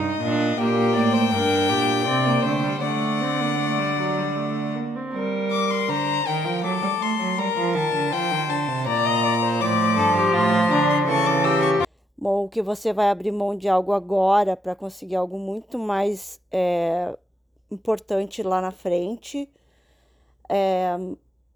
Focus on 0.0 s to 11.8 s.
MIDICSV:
0, 0, Header, 1, 5, 480
1, 0, Start_track
1, 0, Key_signature, -2, "minor"
1, 0, Tempo, 739827
1, 375, Time_signature, 3, 2, 24, 8
1, 1338, Tempo, 763359
1, 4218, Tempo, 738007
1, 7604, End_track
2, 0, Start_track
2, 0, Title_t, "Violin"
2, 0, Program_c, 0, 40
2, 0, Note_on_c, 0, 75, 77
2, 373, Note_on_c, 0, 79, 98
2, 382, Note_off_c, 0, 75, 0
2, 1810, Note_off_c, 0, 79, 0
2, 1813, Note_on_c, 0, 78, 85
2, 3003, Note_off_c, 0, 78, 0
2, 3506, Note_on_c, 0, 86, 85
2, 3628, Note_on_c, 0, 84, 87
2, 3637, Note_off_c, 0, 86, 0
2, 3746, Note_on_c, 0, 82, 100
2, 3755, Note_off_c, 0, 84, 0
2, 3986, Note_on_c, 0, 79, 85
2, 3995, Note_off_c, 0, 82, 0
2, 4213, Note_off_c, 0, 79, 0
2, 4217, Note_on_c, 0, 86, 95
2, 4464, Note_on_c, 0, 84, 83
2, 4473, Note_off_c, 0, 86, 0
2, 4701, Note_on_c, 0, 82, 94
2, 4711, Note_off_c, 0, 84, 0
2, 4938, Note_off_c, 0, 82, 0
2, 4942, Note_on_c, 0, 81, 95
2, 5179, Note_on_c, 0, 79, 104
2, 5189, Note_off_c, 0, 81, 0
2, 5422, Note_on_c, 0, 81, 88
2, 5432, Note_off_c, 0, 79, 0
2, 5662, Note_off_c, 0, 81, 0
2, 5666, Note_on_c, 0, 82, 108
2, 6148, Note_on_c, 0, 86, 90
2, 6157, Note_off_c, 0, 82, 0
2, 6623, Note_off_c, 0, 86, 0
2, 6626, Note_on_c, 0, 81, 92
2, 6863, Note_on_c, 0, 82, 85
2, 6873, Note_off_c, 0, 81, 0
2, 6982, Note_off_c, 0, 82, 0
2, 6986, Note_on_c, 0, 84, 78
2, 7033, Note_off_c, 0, 84, 0
2, 7103, Note_on_c, 0, 85, 99
2, 7222, Note_on_c, 0, 86, 90
2, 7232, Note_off_c, 0, 85, 0
2, 7337, Note_on_c, 0, 88, 86
2, 7347, Note_off_c, 0, 86, 0
2, 7450, Note_off_c, 0, 88, 0
2, 7454, Note_on_c, 0, 85, 83
2, 7503, Note_off_c, 0, 85, 0
2, 7580, Note_on_c, 0, 86, 94
2, 7604, Note_off_c, 0, 86, 0
2, 7604, End_track
3, 0, Start_track
3, 0, Title_t, "Violin"
3, 0, Program_c, 1, 40
3, 371, Note_on_c, 1, 67, 83
3, 606, Note_on_c, 1, 74, 85
3, 616, Note_off_c, 1, 67, 0
3, 728, Note_on_c, 1, 72, 84
3, 737, Note_off_c, 1, 74, 0
3, 848, Note_off_c, 1, 72, 0
3, 852, Note_on_c, 1, 70, 94
3, 1096, Note_on_c, 1, 67, 83
3, 1106, Note_off_c, 1, 70, 0
3, 1324, Note_off_c, 1, 67, 0
3, 1328, Note_on_c, 1, 74, 89
3, 1566, Note_on_c, 1, 72, 77
3, 1576, Note_off_c, 1, 74, 0
3, 1808, Note_on_c, 1, 74, 72
3, 1817, Note_off_c, 1, 72, 0
3, 3024, Note_off_c, 1, 74, 0
3, 3270, Note_on_c, 1, 70, 71
3, 3745, Note_on_c, 1, 72, 77
3, 3754, Note_off_c, 1, 70, 0
3, 3982, Note_off_c, 1, 72, 0
3, 3987, Note_on_c, 1, 70, 66
3, 4215, Note_off_c, 1, 70, 0
3, 4219, Note_on_c, 1, 69, 67
3, 4692, Note_off_c, 1, 69, 0
3, 4703, Note_on_c, 1, 70, 78
3, 5176, Note_off_c, 1, 70, 0
3, 5179, Note_on_c, 1, 72, 81
3, 5655, Note_off_c, 1, 72, 0
3, 5668, Note_on_c, 1, 74, 81
3, 5788, Note_on_c, 1, 75, 82
3, 5798, Note_off_c, 1, 74, 0
3, 5905, Note_off_c, 1, 75, 0
3, 5909, Note_on_c, 1, 74, 78
3, 5956, Note_off_c, 1, 74, 0
3, 6022, Note_on_c, 1, 72, 76
3, 6145, Note_on_c, 1, 74, 80
3, 6155, Note_off_c, 1, 72, 0
3, 6374, Note_off_c, 1, 74, 0
3, 6378, Note_on_c, 1, 69, 97
3, 6498, Note_off_c, 1, 69, 0
3, 6502, Note_on_c, 1, 67, 93
3, 6620, Note_on_c, 1, 65, 107
3, 6630, Note_off_c, 1, 67, 0
3, 6859, Note_off_c, 1, 65, 0
3, 6863, Note_on_c, 1, 62, 95
3, 7095, Note_off_c, 1, 62, 0
3, 7099, Note_on_c, 1, 69, 95
3, 7339, Note_on_c, 1, 67, 104
3, 7349, Note_off_c, 1, 69, 0
3, 7572, Note_on_c, 1, 65, 98
3, 7582, Note_off_c, 1, 67, 0
3, 7604, Note_off_c, 1, 65, 0
3, 7604, End_track
4, 0, Start_track
4, 0, Title_t, "Viola"
4, 0, Program_c, 2, 41
4, 0, Note_on_c, 2, 63, 78
4, 136, Note_off_c, 2, 63, 0
4, 147, Note_on_c, 2, 62, 89
4, 375, Note_off_c, 2, 62, 0
4, 382, Note_on_c, 2, 58, 77
4, 846, Note_off_c, 2, 58, 0
4, 859, Note_on_c, 2, 62, 81
4, 1331, Note_off_c, 2, 62, 0
4, 1343, Note_on_c, 2, 60, 69
4, 1460, Note_on_c, 2, 58, 74
4, 1470, Note_off_c, 2, 60, 0
4, 1581, Note_on_c, 2, 57, 70
4, 1590, Note_off_c, 2, 58, 0
4, 1695, Note_off_c, 2, 57, 0
4, 1699, Note_on_c, 2, 55, 58
4, 1813, Note_off_c, 2, 55, 0
4, 1816, Note_on_c, 2, 57, 66
4, 2059, Note_on_c, 2, 60, 59
4, 2068, Note_off_c, 2, 57, 0
4, 2179, Note_on_c, 2, 58, 55
4, 2188, Note_off_c, 2, 60, 0
4, 2293, Note_off_c, 2, 58, 0
4, 2296, Note_on_c, 2, 57, 59
4, 2420, Note_on_c, 2, 55, 60
4, 2430, Note_off_c, 2, 57, 0
4, 2539, Note_off_c, 2, 55, 0
4, 2543, Note_on_c, 2, 54, 59
4, 2666, Note_on_c, 2, 55, 53
4, 2675, Note_off_c, 2, 54, 0
4, 2785, Note_on_c, 2, 57, 57
4, 2795, Note_off_c, 2, 55, 0
4, 3027, Note_on_c, 2, 58, 58
4, 3036, Note_off_c, 2, 57, 0
4, 3155, Note_on_c, 2, 60, 58
4, 3165, Note_off_c, 2, 58, 0
4, 3271, Note_off_c, 2, 60, 0
4, 6145, Note_on_c, 2, 53, 90
4, 7107, Note_on_c, 2, 52, 91
4, 7117, Note_off_c, 2, 53, 0
4, 7577, Note_off_c, 2, 52, 0
4, 7581, Note_on_c, 2, 53, 95
4, 7604, Note_off_c, 2, 53, 0
4, 7604, End_track
5, 0, Start_track
5, 0, Title_t, "Cello"
5, 0, Program_c, 3, 42
5, 0, Note_on_c, 3, 43, 78
5, 132, Note_off_c, 3, 43, 0
5, 139, Note_on_c, 3, 46, 80
5, 371, Note_off_c, 3, 46, 0
5, 377, Note_on_c, 3, 46, 88
5, 615, Note_on_c, 3, 45, 78
5, 625, Note_off_c, 3, 46, 0
5, 856, Note_on_c, 3, 43, 73
5, 865, Note_off_c, 3, 45, 0
5, 1099, Note_on_c, 3, 46, 69
5, 1109, Note_off_c, 3, 43, 0
5, 1335, Note_on_c, 3, 48, 81
5, 1344, Note_off_c, 3, 46, 0
5, 1571, Note_off_c, 3, 48, 0
5, 1574, Note_on_c, 3, 50, 77
5, 1809, Note_off_c, 3, 50, 0
5, 1816, Note_on_c, 3, 50, 74
5, 3004, Note_off_c, 3, 50, 0
5, 3270, Note_on_c, 3, 55, 79
5, 3744, Note_on_c, 3, 50, 71
5, 3753, Note_off_c, 3, 55, 0
5, 3976, Note_off_c, 3, 50, 0
5, 3979, Note_on_c, 3, 51, 69
5, 4096, Note_on_c, 3, 53, 76
5, 4106, Note_off_c, 3, 51, 0
5, 4211, Note_off_c, 3, 53, 0
5, 4214, Note_on_c, 3, 54, 79
5, 4263, Note_off_c, 3, 54, 0
5, 4335, Note_on_c, 3, 55, 75
5, 4384, Note_off_c, 3, 55, 0
5, 4455, Note_on_c, 3, 57, 71
5, 4574, Note_off_c, 3, 57, 0
5, 4578, Note_on_c, 3, 54, 75
5, 4694, Note_off_c, 3, 54, 0
5, 4698, Note_on_c, 3, 55, 81
5, 4747, Note_off_c, 3, 55, 0
5, 4820, Note_on_c, 3, 53, 81
5, 4938, Note_on_c, 3, 51, 74
5, 4947, Note_off_c, 3, 53, 0
5, 5057, Note_off_c, 3, 51, 0
5, 5061, Note_on_c, 3, 50, 69
5, 5178, Note_on_c, 3, 53, 78
5, 5187, Note_off_c, 3, 50, 0
5, 5304, Note_on_c, 3, 51, 80
5, 5314, Note_off_c, 3, 53, 0
5, 5419, Note_off_c, 3, 51, 0
5, 5423, Note_on_c, 3, 50, 71
5, 5541, Note_on_c, 3, 48, 78
5, 5551, Note_off_c, 3, 50, 0
5, 5664, Note_on_c, 3, 46, 89
5, 5674, Note_off_c, 3, 48, 0
5, 6146, Note_on_c, 3, 45, 86
5, 6156, Note_off_c, 3, 46, 0
5, 6383, Note_on_c, 3, 43, 86
5, 6393, Note_off_c, 3, 45, 0
5, 6621, Note_off_c, 3, 43, 0
5, 6625, Note_on_c, 3, 45, 88
5, 6859, Note_off_c, 3, 45, 0
5, 6867, Note_on_c, 3, 50, 86
5, 7096, Note_off_c, 3, 50, 0
5, 7100, Note_on_c, 3, 49, 92
5, 7568, Note_off_c, 3, 49, 0
5, 7582, Note_on_c, 3, 41, 93
5, 7604, Note_off_c, 3, 41, 0
5, 7604, End_track
0, 0, End_of_file